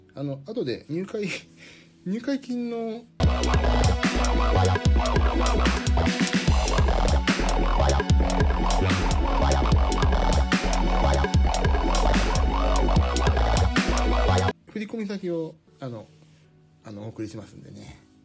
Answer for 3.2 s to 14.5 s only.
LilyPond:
<<
  \new Staff \with { instrumentName = "String section" } { \time 4/4 \key fis \minor \tempo 4 = 148 << { fis''1~ | fis''1 | fis''1~ | fis''1~ |
fis''1~ | fis''1~ | fis''1 | } \\ { <b b' e''>1~ | <b b' e''>1 | <fis cis' a'>1~ | <fis cis' a'>1~ |
<fis cis' a'>1~ | <fis cis' a'>1 | <b b' e''>1 | } >> }
  \new Staff \with { instrumentName = "Wobble bass" } { \clef bass \time 4/4 \key fis \minor r4 a,,8 fis,16 r4. fis,8 r16 | r2 r8. e,16 r4 | r4 e,,8 cis,16 r4. cis,8 r16 | r2. r16 cis,8 r16 |
r4 e,,8 cis,16 r4. cis,8 r16 | r4. r16 g,,8 r4. r16 | r4 a,,8 fis,16 r4. fis,8 r16 | }
  \new Staff \with { instrumentName = "Wobble bass" } { \clef bass \time 4/4 \key fis \minor b,,4 r4 r16 a,,4 r8. | r16 a,,4. b,,8 r4. r16 | fis,,4 r4 r16 e,,4 r8. | r16 e,,4. fis,8 e,,4 r8 a,,16 |
fis,,4 r4 r16 e,,4 r8. | r16 e,,4. r8 e,,8 g,,4 fis,,16 | b,,4 r4 r16 a,,4 r8. | }
  \new DrumStaff \with { instrumentName = "Drums" } \drummode { \time 4/4 bd8 hh16 <bd ss>16 ss8 <hho bd>8 <hc sn>8 hh8 r8 hh16 ss16 | bd8 hh16 <bd ss>16 ss8 hho8 <hc sn>16 <hh ss>16 <hh bd>8 \tuplet 3/2 { sn16 r16 sn16 hh16 sn16 r16 } | <cymc bd>8 hh16 <bd ss>16 ss8 <hho bd>8 <hc sn>8 hh8 r8 hh16 ss16 | bd8 hh16 <bd ss>16 ss8 hho8 <hc sn>8 <hh bd>8 r8 hh8 |
bd8 hh16 <bd ss>16 ss8 <hho bd>8 <hc sn>8 hh8 r8 hh16 ss16 | bd8 hh16 <bd ss>16 ss8 hho8 <hc sn>8 <hh bd>8 r8 hh8 | bd8 hh16 <bd ss>16 ss8 <hho bd>8 <hc sn>8 hh8 r8 hh8 | }
>>